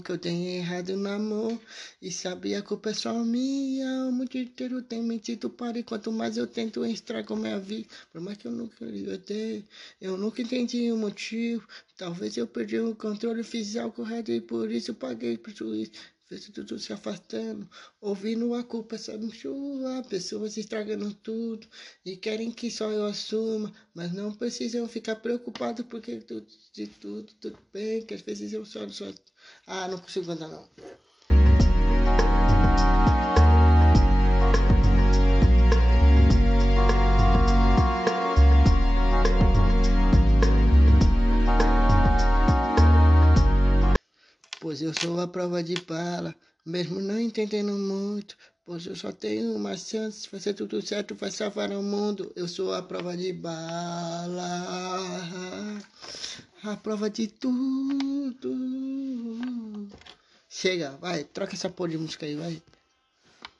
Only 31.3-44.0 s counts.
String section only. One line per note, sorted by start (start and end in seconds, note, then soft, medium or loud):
31.30 43.35 F#3 medium
31.30 43.96 A#3 medium
31.30 43.96 C#4 medium
31.30 35.85 D#4 medium
31.30 43.96 A#4 medium
35.11 40.55 F5 medium
39.93 43.96 D#4 medium
43.36 43.96 F#3 medium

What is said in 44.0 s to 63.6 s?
Pois eu sou a prova de bala, mesmo não entendendo muito, pois eu só tenho uma chance, fazer tudo certo, vai salvar o mundo. Eu sou a prova de bala a prova de tudo. Chega, vai, troca essa porra de música aí, vai.